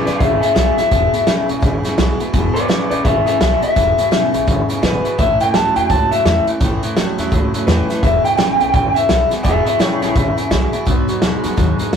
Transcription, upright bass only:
0.07 0.17 B1 medium
0.20 0.37 G#1 medium
0.42 muted upright bass stroke medium
0.56 0.72 B1 medium
0.78 muted upright bass stroke medium
0.92 1.08 E1 medium
1.14 muted upright bass stroke medium
1.27 1.43 G#1 medium
1.49 1.59 B1 medium
1.62 1.79 G#1 medium
1.84 muted upright bass stroke medium
1.97 2.14 B1 medium
2.19 muted upright bass stroke medium
2.34 2.50 E1 medium
2.69 2.85 G#1 loud
2.91 3.01 B1 medium
3.05 3.21 G#1 loud
3.27 muted upright bass stroke medium
3.40 3.57 B1 medium
3.62 muted upright bass stroke medium
3.77 3.93 E1 medium
4.12 4.28 G#1 medium
4.34 4.44 B1 medium
4.47 4.64 G#1 loud
4.83 4.99 G#1 medium
5.05 muted upright bass stroke medium
5.19 5.35 A1 medium
5.41 muted upright bass stroke medium
5.54 5.70 C#2 medium
5.76 5.86 E2 medium
5.90 6.06 C#2 medium
6.11 muted upright bass stroke medium
6.25 6.41 E2 medium
6.47 muted upright bass stroke medium
6.61 6.77 A1 medium
6.82 muted upright bass stroke medium
6.96 7.12 C#2 medium
7.18 7.28 E2 medium
7.32 7.48 C#2 loud
7.54 muted upright bass stroke medium
7.67 7.83 E2 loud
7.89 muted upright bass stroke medium
8.03 8.19 E1 medium
8.24 muted upright bass stroke medium
8.38 8.54 G#1 medium
8.60 8.70 B1 medium
8.74 8.90 G#1 loud
8.96 muted upright bass stroke medium
9.09 9.26 B1 medium
9.31 muted upright bass stroke medium
9.45 9.61 E1 medium
9.66 muted upright bass stroke medium
9.80 9.96 G#1 medium
10.01 10.12 B1 medium
10.16 10.32 G#1 loud
10.38 muted upright bass stroke medium
10.51 10.67 B1 medium
10.87 11.03 B1 medium
11.23 11.39 D#2 medium
11.44 11.54 F#2 medium
11.58 11.74 D#2 loud
11.80 muted upright bass stroke medium
11.93 11.96 F#2 medium

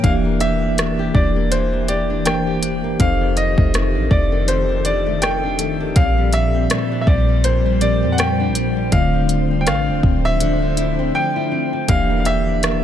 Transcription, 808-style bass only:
0.04 1.11 E1 medium
1.15 2.96 E1 loud
3.00 3.56 F1 loud
3.58 3.97 F1 loud
3.96 4.10 A1 medium
4.11 5.92 F1 loud
5.96 6.67 A#1 loud
7.07 8.05 A#1 loud
8.03 8.50 F2 medium
8.48 8.90 A#1 medium
8.93 9.69 D1 loud
9.67 9.90 A1 medium
9.89 10.03 D1 medium
10.04 11.11 D1 loud
11.89 12.84 E1 loud

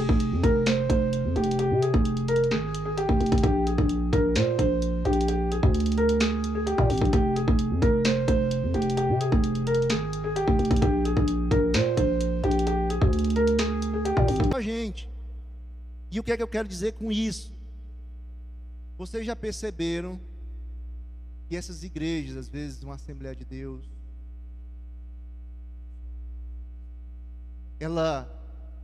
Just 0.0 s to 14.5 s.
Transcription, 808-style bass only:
0.09 0.34 F1 loud
0.32 0.43 F2 loud
0.44 0.88 F1 loud
0.90 1.26 F1 loud
1.24 1.35 F2 loud
1.36 1.72 F1 loud
1.71 1.92 C3 loud
1.94 2.53 F1 loud
2.51 3.06 G#1 loud
3.09 3.20 F1 loud
3.21 3.32 F1 loud
3.32 3.43 F1 loud
3.44 3.77 A#1 loud
3.78 4.12 A#1 loud
4.13 4.37 A#1 loud
4.36 4.58 A#2 loud
4.59 5.03 A#1 loud
5.05 5.61 A#1 loud
5.63 6.74 D2 loud
6.78 6.89 A#2 loud
6.90 7.01 G#1 loud
7.01 7.12 A#1 loud
7.13 7.46 F1 loud
7.48 7.72 F1 loud
7.71 7.82 F2 loud
7.82 8.26 F1 loud
8.28 8.64 F1 loud
8.63 8.74 F2 medium
8.74 9.11 F1 loud
9.09 9.31 C3 loud
9.32 9.91 F1 loud
9.90 10.45 G#1 loud
10.47 10.59 F1 loud
10.59 10.70 F1 loud
10.71 10.82 F1 loud
10.82 11.15 A#1 loud
11.17 11.50 A#1 loud
11.51 11.76 A#1 loud
11.74 11.96 A#2 loud
11.97 12.42 A#1 loud
12.44 12.99 A#1 loud
13.01 14.13 D2 loud
14.17 14.28 A#2 loud
14.28 14.39 G#1 loud
14.40 14.51 A#1 loud

